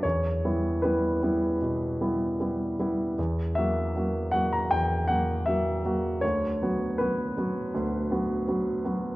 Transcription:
<<
  \new Staff \with { instrumentName = "Grand piano" } { \time 4/4 \key e \dorian \tempo 4 = 78 cis''4 b'2. | r8 e''4 fis''16 ais''16 g''8 fis''8 e''4 | cis''4 b'2. | }
  \new Staff \with { instrumentName = "Grand piano" } { \time 4/4 \key e \dorian e,8 <g b e'>8 <g b e'>8 <g b e'>8 b,8 <g b e'>8 <g b e'>8 <g b e'>8 | e,8 <fis ais fis'>8 <fis ais fis'>8 <fis ais fis'>8 e,8 <fis ais fis'>8 <fis ais fis'>8 <fis ais fis'>8 | d,8 <fis b fis'>8 <fis b fis'>8 <fis b fis'>8 d,8 <fis b fis'>8 <fis b fis'>8 <fis b fis'>8 | }
>>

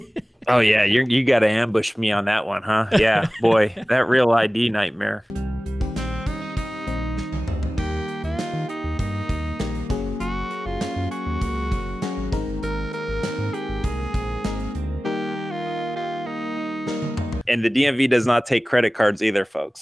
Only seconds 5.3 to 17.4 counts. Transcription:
<<
  \new Staff \with { instrumentName = "Tenor saxophone" } { \time 4/4 \key ees \mixolydian \tempo 4 = 99 r4 c'8 ees'8 ees'4. r8 | g'8. f'8. ees'8 ees'4. r8 | ges'8. f'8. ges'2 r8 | bes'8 bes'4 g'8 aes'4. r8 |
g'8. f'8. f'8 ees'4. r8 | }
  \new Staff \with { instrumentName = "FM electric piano" } { \time 4/4 \key ees \mixolydian r1 | r1 | r2. ges''8 bes''8 | r1 |
r1 | }
  \new Staff \with { instrumentName = "FM electric piano" } { \time 4/4 \key ees \mixolydian <ees g c' g'>8 r16 <ees g c' g'>4 r8. <ees g c' ees'>4 r8 | <ees g bes g'>4~ <ees g bes g'>16 r4. r16 <ees g bes g'>8 <ges bes des' aes'>8~ | <ges bes des' aes'>4 r2 <ges bes des' aes'>8 <aes c' ees' bes'>8~ | <aes c' ees' bes'>4 r2 <aes c' ees' bes'>8. r16 |
<g bes ees' bes'>4~ <g bes ees' bes'>16 r4. r16 <g bes ees' bes'>8. r16 | }
  \new Staff \with { instrumentName = "Clean electric guitar" } { \time 4/4 \key ees \mixolydian g8 g8 c'8 des'16 ees'16 g8 c'8 ees'8 c'8 | bes8 bes8 ees'8 g'8 bes8 ees'8 bes8 ges8 | ges8 bes8 des'8 aes'8 bes8 des'8 bes8 ees8 | ees8 bes8 c'8 aes'8 bes8 c'8 bes8 c'8 |
ees8 bes8 ees'8 g'8 bes8 ees'8 bes8 ees'8 | }
  \new Staff \with { instrumentName = "Analog synth bass" } { \clef bass \time 4/4 \key ees \mixolydian c,8 c,8 bes,,8 r4 bes,,8. c,16 d,8 | ees,8 r16 ees,16 ees16 ees16 r16 ees,16 g,8 ees,8 bes,,8 ges,,8 | ges,,8 r16 ges,,16 ges,16 ges,16 r16 ees,16 des,8 ges,,8 r16 aes,,16 aes,,16 g,,16 | aes,,8 r16 aes,,16 aes,16 aes,16 r16 aes,,16 c,8 bes,,8 aes,,8 d,8 |
r1 | }
  \new DrumStaff \with { instrumentName = "Drums" } \drummode { \time 4/4 hh8 hh16 bd16 <hh sn>8 <hh bd>8 <hh bd>8 hh8 sn16 tommh16 toml16 tomfh16 | <cymc bd>8 hh16 hh16 <hh sn>8 hh8 <hh bd>8 <hh bd>8 <hh sn>16 hh16 <hh bd>8 | hh8 hh8 <hh sn>8 hh8 <hh bd>8 <hh bd>8 <hh sn>8 <hh bd>8 | hh8 hh8 <hh sn>8 hh8 <hh bd>8 <hh bd>8 <hh sn>16 hh16 hh8 |
r4 r4 r4 sn16 tommh16 toml16 tomfh16 | }
>>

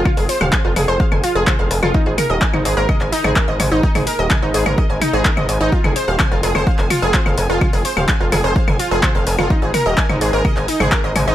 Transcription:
<<
  \new Staff \with { instrumentName = "Synth pluck" } { \time 4/4 \key f \minor \tempo 4 = 127 <f' f''>16 <aes' aes''>16 <c'' c'''>16 <f'' f'''>16 <aes'' aes'''>16 <f' f''>16 <aes' aes''>16 <c'' c'''>16 <f'' f'''>16 <aes'' aes'''>16 <f' f''>16 <aes' aes''>16 <c'' c'''>16 <f'' f'''>16 <aes'' aes'''>16 <f' f''>16 | <ees' ees''>16 <aes' aes''>16 <bes' bes''>16 <ees'' ees'''>16 <aes'' aes'''>16 <ees' ees''>16 <aes' aes''>16 <bes' bes''>16 <ees'' ees'''>16 <aes'' aes'''>16 <ees' ees''>16 <aes' aes''>16 <bes' bes''>16 <ees'' ees'''>16 <aes'' aes'''>16 <ees' ees''>16 | <ees' ees''>16 <aes' aes''>16 <bes' bes''>16 <ees'' ees'''>16 <aes'' aes'''>16 <ees' ees''>16 <aes' aes''>16 <bes' bes''>16 <ees'' ees'''>16 <aes'' aes'''>16 <ees' ees''>16 <aes' aes''>16 bes'16 <ees'' ees'''>16 <aes'' aes'''>16 <ees' ees''>16 | f'16 <aes' aes''>16 <c'' c'''>16 <f'' f'''>16 <aes'' aes'''>16 <f' f''>16 <aes' aes''>16 <c'' c'''>16 <f'' f'''>16 <aes'' aes'''>16 <f' f''>16 <aes' aes''>16 <c'' c'''>16 <f'' f'''>16 <aes'' aes'''>16 <f' f''>16 |
<f' f''>16 <aes' aes''>16 <c'' c'''>16 <f'' f'''>16 <aes'' aes'''>16 <f' f''>16 <aes' aes''>16 <c'' c'''>16 <f'' f'''>16 <aes'' aes'''>16 <f' f''>16 <aes' aes''>16 <c'' c'''>16 <f'' f'''>16 <aes'' aes'''>16 <f' f''>16 | <ees' ees''>16 <aes' aes''>16 <bes' bes''>16 <ees'' ees'''>16 <aes'' aes'''>16 <ees' ees''>16 <aes' aes''>16 <bes' bes''>16 <ees'' ees'''>16 <aes'' aes'''>16 <ees' ees''>16 <aes' aes''>16 <bes' bes''>16 <ees'' ees'''>16 <aes'' aes'''>16 <ees' ees''>16 | }
  \new Staff \with { instrumentName = "Analog synth bass" } { \clef bass \time 4/4 \key f \minor r16 f,,16 r16 ees,,16 r16 f,,16 f,,16 f,,16 r16 f,,16 r16 f,,16 r16 f,,16 f,,16 f,,16 | r16 aes,,16 r16 ees,,16 r16 aes,,16 aes,,16 aes,,16 r16 aes,,16 r16 aes,,16 r16 aes,,16 aes,,16 aes,,16 | r16 aes,,16 r16 ees,,16 r16 aes,,16 aes,,16 aes,,16 r16 aes,,16 r16 aes,,16 r16 aes,,16 aes,,16 aes,,16 | r16 f,,16 r16 ees,,16 r16 f,,16 f,,16 f,,16 r16 f,,16 r16 f,,16 r16 f,,16 f,,16 f,,16 |
r16 f,,16 r16 ees,,16 r16 f,,16 f,,16 f,,16 r16 f,,16 r16 f,,16 r16 f,,16 f,,16 f,,16 | r16 aes,,16 r16 ees,,16 r16 aes,,16 aes,,16 aes,,16 r16 aes,,16 r16 aes,,16 r16 aes,,16 aes,,16 aes,,16 | }
  \new DrumStaff \with { instrumentName = "Drums" } \drummode { \time 4/4 <cl bd toml>16 hho16 hho16 <cl toml>16 <hc bd>8 <cl hho toml>8 bd16 <cl toml>16 hho8 <hc cl bd toml>8 hho16 <cl toml>16 | bd8 <cl hho toml>8 <hc bd>16 <cl toml>16 hho8 <cl bd toml>16 hc16 hho16 <cl toml>16 <hc bd>8 <cl hho toml>8 | bd16 <cl hho toml>16 hho8 <hc cl bd toml>8 hho16 <cl toml>16 bd8 <cl hho toml>8 <hc bd>16 <cl toml>16 hho8 | bd16 <cl toml>16 hho8 <hc cl bd toml>8 hho16 <cl toml>16 bd16 hc16 <cl hho toml>8 <hc bd>16 <cl toml>16 hho8 |
<cl bd toml>16 hho16 hho16 <cl toml>16 <hc bd>8 <cl hho toml>8 bd16 <cl toml>16 hho8 <hc cl bd toml>8 hho16 <cl toml>16 | bd8 <cl hho toml>8 <hc bd>16 <cl toml>16 hho8 <cl bd toml>16 hc16 hho16 <cl toml>16 <hc bd>8 <cl hho toml>8 | }
>>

